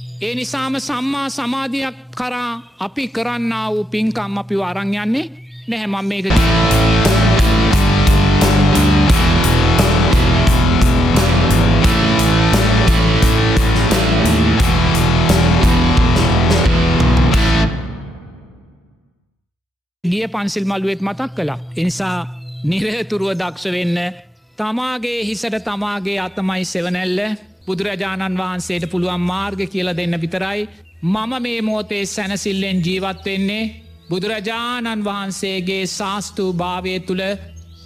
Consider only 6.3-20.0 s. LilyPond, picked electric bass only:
\new Staff \with { instrumentName = "Picked electric bass" } { \clef bass \time 4/4 \key e \minor \tempo 4 = 87 a,,8 a,,8 a,,8 a,,8 g,,8 g,,8 g,,8 d,8 | e,,8 e,,8 e,,8 e,,8 e,,8 e,,8 e,,8 gis,,8 | a,,8 a,,8 a,,8 a,,8 a,,8 a,,8 a,,8 dis,8 | e,,8 e,,8 e,,8 e,,8 e,,8 e,,8 e,,8 b,,8 |
a,,8 r2. r8 | }